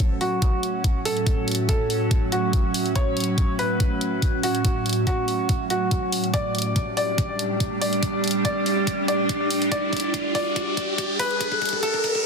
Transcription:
Already playing: A2 F#3 C#4 F#4 A4
0.21 F#4, open hi-hat
0.42 kick, closed hi-hat
0.63 closed hi-hat
0.84 kick, closed hi-hat
1.05 A4, open hi-hat
1.17 closed hi-hat
1.26 kick, closed hi-hat
1.48 closed hi-hat
1.51 closed hi-hat
1.55 closed hi-hat
1.69 A4, kick, closed hi-hat
1.90 open hi-hat
2.11 kick, closed hi-hat
2.32 F#4, closed hi-hat
2.53 kick, closed hi-hat
2.74 open hi-hat
2.86 closed hi-hat
2.96 C#5, kick, closed hi-hat
3.17 closed hi-hat
3.20 closed hi-hat
3.24 closed hi-hat
3.38 kick, closed hi-hat
3.59 B4, open hi-hat
3.80 kick, closed hi-hat
4.01 closed hi-hat
4.22 kick, closed hi-hat
4.43 F#4, open hi-hat
4.55 closed hi-hat
4.65 kick, closed hi-hat
4.86 closed hi-hat
4.89 closed hi-hat
4.93 closed hi-hat
5.07 F#4, kick, closed hi-hat
5.28 open hi-hat
5.49 kick, closed hi-hat
5.70 F#4, closed hi-hat
5.91 kick, closed hi-hat
6.12 open hi-hat
6.24 closed hi-hat
6.34 G3 D4 G4 D5, kick, closed hi-hat, riser
6.55 closed hi-hat
6.58 closed hi-hat
6.62 closed hi-hat
6.76 kick, closed hi-hat
6.97 D5, open hi-hat
7.18 kick, closed hi-hat
7.39 closed hi-hat
7.60 kick, closed hi-hat
7.81 D5, open hi-hat
7.93 closed hi-hat
8.03 kick, closed hi-hat
8.24 closed hi-hat
8.28 closed hi-hat
8.31 closed hi-hat
8.45 D5, kick, closed hi-hat
8.66 open hi-hat
8.87 kick, closed hi-hat
9.08 D5, closed hi-hat
9.29 kick, closed hi-hat
9.51 open hi-hat
9.62 closed hi-hat
9.72 D5, kick, closed hi-hat
9.93 kick, closed hi-hat
9.97 closed hi-hat
10.00 closed hi-hat
10.14 kick, closed hi-hat
10.35 D5, kick, open hi-hat
10.56 kick, closed hi-hat
10.77 kick, closed hi-hat
10.98 kick, closed hi-hat
11.19 B4, kick, open hi-hat
11.31 closed hi-hat
11.41 kick, closed hi-hat
11.52 kick
11.62 kick, closed hi-hat
11.65 closed hi-hat
11.69 closed hi-hat
11.73 kick
11.83 A4, kick, closed hi-hat
11.94 kick
12.04 kick, open hi-hat
12.15 kick

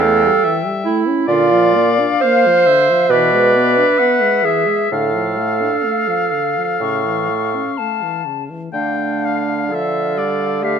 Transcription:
Already playing: E2 A4 G5
0.00 A3 F5
0.24 G3
0.44 E3 E5
0.66 G3
0.85 A3 E4
1.08 C#4
1.28 A#2 D3 F4 D5 F5
1.51 F3
1.75 A#3
1.99 D4
2.21 A#3 C5 F5
2.46 F3
2.67 D3 E5
2.90 F3
3.09 B2 E3 B4 D5 E5
3.33 G#3
3.55 B3
3.77 D4
3.99 B3 F#5
4.22 G#3
4.44 E3 G#4 E5
4.66 G#3
4.91 A2 D3 A4 F5
5.13 F3
5.37 A3
5.62 D4
5.85 A3 F5
6.08 F3
6.33 D3
6.57 F3
6.80 A2 C#3 C#6
7.05 E3
7.30 A3
7.55 C#4
7.77 A3 A5
8.02 E3
8.26 C#3
8.50 E3
8.72 D3 A3 D4 F5 G5
9.25 F5
9.72 F3 A4 E5 F5
10.17 G3 D5
10.62 A3 G4 E5 F5

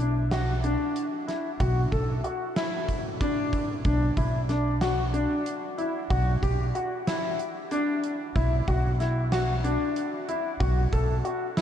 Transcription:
Already playing: B1
0.00 D4
0.31 F#4, snare, closed hi-hat
0.64 D4, closed hi-hat
0.96 closed hi-hat
1.28 E4, snare, closed hi-hat
1.60 B1 F#4, kick, closed hi-hat
1.92 B1 A4, kick, closed hi-hat
2.24 F#4, closed hi-hat
2.56 E4, snare, closed hi-hat
2.89 kick, closed hi-hat
3.21 D4, kick, closed hi-hat
3.53 kick, closed hi-hat
3.85 B1 D4, kick, closed hi-hat
4.17 B1 E4, kick, closed hi-hat
4.49 D4, snare, closed hi-hat
4.81 F#4, snare, closed hi-hat
5.14 D4, closed hi-hat
5.46 closed hi-hat
5.78 E4, closed hi-hat
6.10 B1 F#4, kick, closed hi-hat
6.42 B1 G4, kick, closed hi-hat
6.75 F#4, closed hi-hat
7.07 E4, snare, closed hi-hat
7.39 closed hi-hat
7.71 D4, closed hi-hat
8.04 closed hi-hat
8.35 B1 E4, kick, closed hi-hat
8.68 B1 F#4, kick, closed hi-hat
9.00 E4, snare, closed hi-hat
9.32 F#4, snare, closed hi-hat
9.64 D4, closed hi-hat
9.96 closed hi-hat
10.29 E4, closed hi-hat
10.60 B1 F#4, kick, closed hi-hat
10.93 B1 A4, kick, closed hi-hat
11.25 F#4, closed hi-hat
11.57 E4, snare, closed hi-hat

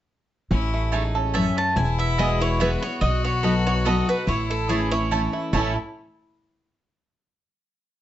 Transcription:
0.51 A1 A2 C#4 E4
0.74 A3
0.92 G#3 A3 D#4 E4 C#5 A5
1.15 C#4 A4
1.34 F#2 A3 C#4 E4 C#5 E5 A5
1.57 A3 A5
1.76 E1 E2 E4 G#5
1.98 B3 E5
2.18 E3 G#3 B3 E4 F#4 D#5 E5 G#5
2.41 E4 C#5
2.60 E3 G#3 B3 E4 F#4 B4 E5 G#5
2.82 B3 F#4 C#5
3.01 B1 B2 F#4 D#5
3.24 B3 C#5
3.43 F#3 B3 D#4 F#4 A4 D#5 B5
3.67 F#4 C#5
3.85 F#3 B3 D#4 F#4 A4 D#5 B5
4.08 D#4 F#4 B4
4.27 A1 A2 E4 C#5
4.50 A3 A4
4.68 E3 A3 C#4 E4 G#4 C#5 A5
4.91 C#4 E4 C#5
5.11 E3 A3 C#4 E4 A4 C#5 A5
5.33 E4
5.53 A1 A2 E3 A3 C#4 E4 C#5 A5
5.57 E4 A4

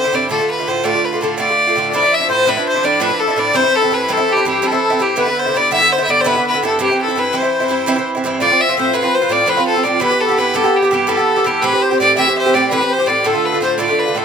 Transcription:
Already playing: C5
0.04 D3 C4 E4
0.12 G2 D3 C4 E4 D5
0.29 A2 D3 A3 F4 A4
0.40 D3 A3 F4
0.51 B4
0.58 D3 A3 F4
0.67 A2 D3 A3 F4 C5
0.84 A2 D3 A3 F4 D5
0.94 D3 A3 F4
1.05 B4
1.13 D3 A3 F4
1.21 A2 D3 A3 F4 A4
1.38 A2 D3 A3 F4 D5
1.49 D3 A3 F4
1.67 D3 A3 F4
1.76 A2 D3 A3 F4
1.90 A2 F3 D5
1.95 D4 E4
2.03 F3 D4 E4
2.12 E5
2.20 F3 D4 E4
2.29 A2 F3 D4 E4 C5
2.41 C5
2.46 A2 F3 D4 E4 B4
2.57 F3 D4 E4
2.66 C5
2.74 F3 D4 E4
2.83 A2 F3 D4 E4 D5
3.00 A2 F3 D4 E4 B4
3.09 F3 D4 E4
3.19 A4
3.28 F3 D4 E4
3.36 A2 F3 D4 E4 D5
3.53 G2 E3 C4 E4 C5
3.64 E3 C4 E4
3.75 A4
3.82 E3 C4 E4
3.91 G2 E3 C4 E4 B4
4.08 G2 E3 C4 E4 A4
4.17 E3 C4 E4
4.30 G4
4.37 E3 C4 E4
4.45 G2 E3 C4 E4 G4
4.62 G2 E3 C4 E4 A4
4.72 E3 C4 E4
4.90 E3 C4 E4
4.99 G2 E3 C4 E4 G4
5.16 G2 D3 B3 E4 B4
5.26 D3 B3 E4
5.39 C5
5.46 D3 B3 E4
5.54 G2 D3 B3 E4 D5
5.71 G2 D3 B3 E4 E5
5.80 D3 B3 E4
5.92 C5
5.98 D3 B3 E4
6.04 G2 E5
6.09 D3 B3 E4 D5
6.20 C5
6.24 G2 D3 B3 E4 B4
6.35 D3 B3 E4
6.47 B4
6.54 D3 B3 E4
6.62 G2 D3 B3 E4 A4
6.79 G2 E3 C4 E4 G4
6.90 E3 C4 E4
7.01 A4
7.08 E3 C4 E4
7.16 G2 E3 C4 E4 B4
7.33 G2 E3 C4 E4 C5
7.37 C5
7.42 E3 C4 E4
7.60 E3 C4 E4
7.68 G2 E3 C4 E4
7.86 G2 E3 C4 E4
7.96 E3 C4 E4
8.15 E3 C4 E4
8.24 G2 E3 C4 E4
8.40 A2 F3 C4 F4 D5
8.50 F3 C4 F4
8.61 E5
8.69 F3 C4 F4
8.77 A2 F3 C4 F4 C5
8.93 A2 F3 C4 F4 B4
9.03 F3 C4 F4
9.15 C5
9.22 F3 C4 F4
9.29 A2 F3 C4 F4 D5
9.46 A2 F3 C4 F4 B4
9.57 F3 C4 F4
9.67 A4
9.76 F3 C4 F4
9.84 A2 F3 C4 F4 D5
10.00 G2 E3 B3 G4 B4
10.11 E3 B3 G4
10.20 A4
10.28 E3 B3 G4
10.37 G2 E3 B3 G4 B4
10.54 G2 E3 B3 G4 A4
10.64 E3 B3 G4
10.74 G4
10.82 E3 B3 G4
10.91 G2 E3 B3 G4
11.02 G4
11.07 G2 E3 B3 G4 A4
11.17 E3 B3 G4
11.36 E3 B3 G4
11.44 G2 E3 B3 G4
11.62 A2 E3 C4 G4 B4
11.72 E3 C4 G4
11.82 C5
11.91 E3 C4 G4
11.99 A2 E3 C4 G4 D5
12.16 A2 E3 C4 G4 E5
12.27 E3 C4 G4
12.38 C5
12.46 E3 C4 G4
12.54 A2 E3 C4 G4 D5
12.71 A2 E3 C4 G4 B4
12.80 E3 C4 G4
12.90 C5
12.99 E3 C4 G4
13.06 A2 E3 C4 G4 D5
13.24 A2 D3 A3 F4 A4
13.33 D3 A3 F4
13.45 B4
13.52 D3 A3 F4
13.61 A2 D3 A3 F4 C5
13.78 A2 D3 A3 F4 D5
13.88 D3 A3 F4
13.99 B4
14.06 D3 A3 F4
14.15 A2 D3 A3 F4 A4

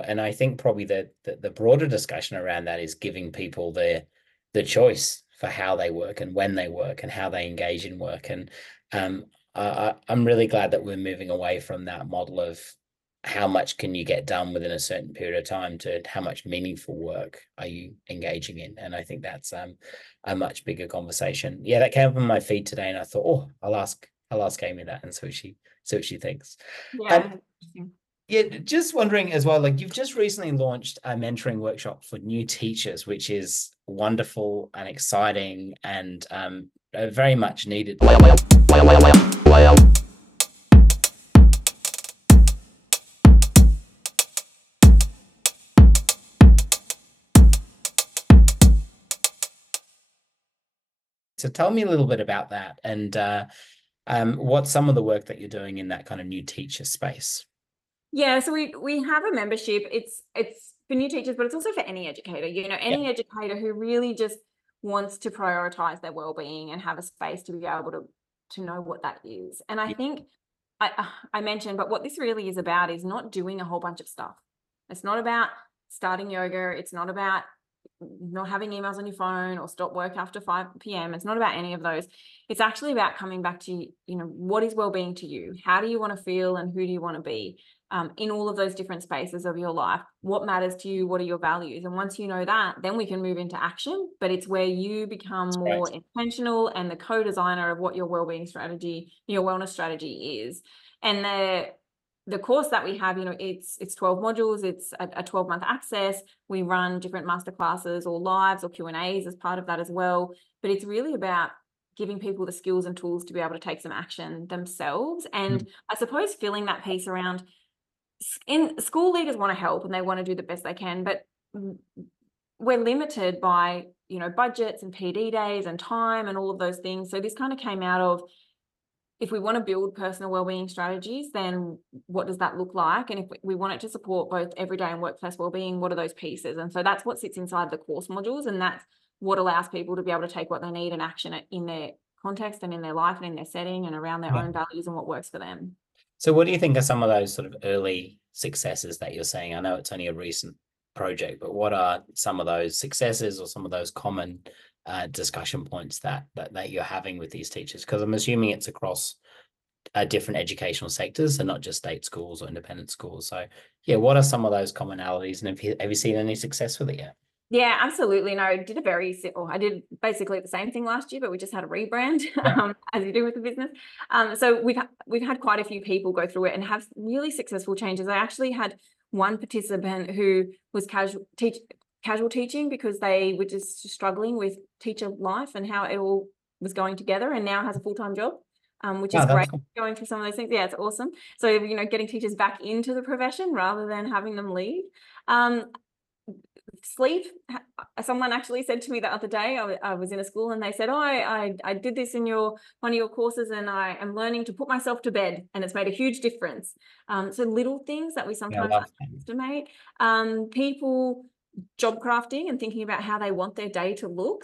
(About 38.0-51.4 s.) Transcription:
Already playing: A#1
38.20 D2, kick
38.37 closed hi-hat
38.51 kick, closed hi-hat
38.69 D2, closed hi-hat
39.01 closed hi-hat
39.14 snare, closed hi-hat
39.32 closed hi-hat
39.46 D2
39.77 kick, closed hi-hat
39.95 closed hi-hat
40.40 closed hi-hat
40.72 kick
40.90 closed hi-hat
41.04 closed hi-hat
41.35 kick
41.53 closed hi-hat
41.67 closed hi-hat
41.85 closed hi-hat
41.88 closed hi-hat
41.94 closed hi-hat
41.98 closed hi-hat
42.04 closed hi-hat
42.09 closed hi-hat
42.30 kick, closed hi-hat
42.48 closed hi-hat
42.93 closed hi-hat
43.25 kick
43.42 closed hi-hat
43.56 kick, closed hi-hat
44.06 closed hi-hat
44.19 closed hi-hat
44.37 closed hi-hat
44.83 kick, closed hi-hat
45.01 closed hi-hat
45.46 closed hi-hat
45.78 kick
45.95 closed hi-hat
46.09 closed hi-hat
46.41 kick
46.58 closed hi-hat
46.72 closed hi-hat
46.90 closed hi-hat
47.35 kick, closed hi-hat
47.53 closed hi-hat
47.85 closed hi-hat
47.98 closed hi-hat
48.17 closed hi-hat
48.30 kick
48.48 closed hi-hat
48.62 kick, closed hi-hat
49.11 closed hi-hat
49.24 closed hi-hat
49.43 closed hi-hat
49.74 closed hi-hat

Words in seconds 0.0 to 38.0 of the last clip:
And I think probably the, the, the broader discussion around that is giving people the the choice for how they work and when they work and how they engage in work. And um, I, I'm really glad that we're moving away from that model of how much can you get done within a certain period of time to how much meaningful work are you engaging in? And i think that's um, a much bigger conversation. Yeah that came up on my feed today and i thought oh i'll ask i'll ask amy that and see what she see what she thinks. Yeah um, yeah just wondering as well like you've just recently launched a mentoring workshop for new teachers which is wonderful and exciting and um, uh, very much needed.